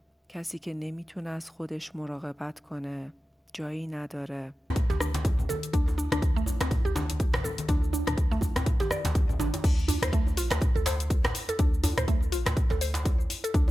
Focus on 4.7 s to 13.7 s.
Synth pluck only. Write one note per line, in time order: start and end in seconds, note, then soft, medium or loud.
4.90 4.99 G4 loud
5.00 5.14 D4 medium
5.49 5.57 A4 medium
5.73 5.86 D4 loud
5.98 6.11 D4 medium
6.12 6.21 D4 loud
6.36 6.46 A3 loud
6.61 6.71 C4 medium
6.85 6.95 G4 medium
6.96 7.09 D4 medium
7.44 7.52 A4 medium
7.69 7.81 D4 loud
7.93 8.06 D4 medium
8.07 8.16 D4 loud
8.32 8.41 A3 loud
8.56 8.66 C4 medium
8.80 8.90 G4 loud
8.91 9.03 D5 medium
9.40 9.52 D4 medium
9.64 9.77 D4 medium
9.88 9.96 D4 medium
10.02 10.08 C5 medium
10.13 10.25 A3 loud
10.37 10.50 F4 medium
10.76 10.81 A4 medium
10.86 10.99 C5 medium
11.49 11.58 A4 medium
11.59 11.72 D4 medium
11.84 11.91 D4 medium
11.98 12.03 C5 medium
12.08 12.20 A3 loud
12.32 12.45 F4 medium
12.71 12.76 A4 medium
12.81 12.94 C5 medium
13.44 13.53 A4 medium
13.54 13.67 D4 medium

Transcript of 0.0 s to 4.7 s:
کسی که نمی‌تونه از خودش مراقبت کنه؟ جایی نداره؟